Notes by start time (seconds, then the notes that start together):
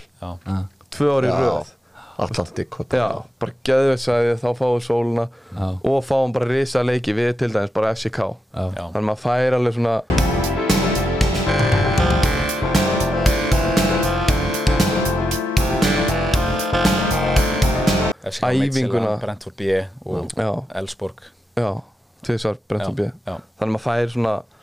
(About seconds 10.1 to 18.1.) Already playing: F3 G3 C4 E4 F4 G4 A4
10.18 F1 F3 G3 C4 E4 F4 G4 A4 E5, kick, closed hi-hat
10.44 closed hi-hat
10.56 G3 E4 F4 A4
10.70 F1, snare, closed hi-hat
10.82 G3 E4 F4 A4
10.95 F1, closed hi-hat
11.21 F1, kick, snare
11.34 snare
11.46 G1 D3 G3 E4 F4 C5
11.59 high tom
11.72 F1, mid tom
11.84 G3 E4 F4 G4
11.98 G1 F3, floor tom
12.10 floor tom
12.23 F1 D3 A3 E4 F4 C5, kick, closed hi-hat
12.49 closed hi-hat
12.61 F1 C3 A3 E4 F4 C5
12.74 F1 C3, snare, closed hi-hat
12.87 A3 E4 F4 D5
13.00 F1, closed hi-hat
13.12 E3 A3 E4 F4 C5
13.26 D3, kick, closed hi-hat
13.52 F1 E3, kick, closed hi-hat
13.64 A3 E4 F4 C5
13.77 F1, snare, closed hi-hat
13.89 A3 E4 F4 C5
14.03 F1 F3, closed hi-hat
14.28 F1 D3 A3 E4 F4 C5, kick, closed hi-hat
14.54 closed hi-hat
14.66 F1 D3 A3 E4 F4 C5, kick
14.80 F1 C3, snare, closed hi-hat
14.92 A3 E4 F4 C5
15.05 F1, closed hi-hat
15.18 A3 E4 F4 C5
15.31 closed hi-hat
15.57 F1 C3, kick, closed hi-hat
15.69 A3 E4 F4 G4
15.82 F1 D3, snare, closed hi-hat
15.95 A3 E4 F4 D5
16.08 F1 E3, closed hi-hat
16.33 F1 F3 A3 D#4 F4 C5, kick, closed hi-hat
16.59 closed hi-hat
16.72 F1 F3 A3 D#4 F4 C5
16.85 F1, snare, closed hi-hat
16.97 A3 D#4 F4 C5
17.11 F1 D#3, closed hi-hat
17.23 A3 D#4 F4 C5
17.36 D3, kick, closed hi-hat
17.62 F1 C3, kick, closed hi-hat
17.74 A3 D#4 F4 D#5
17.87 F1, snare, closed hi-hat
18.00 A3 D#4 F4 A4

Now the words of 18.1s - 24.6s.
FCK æfinguna. Brentford B og Já. Elsborg Já, tvisvar Brenton B. Þannig að maður fær svona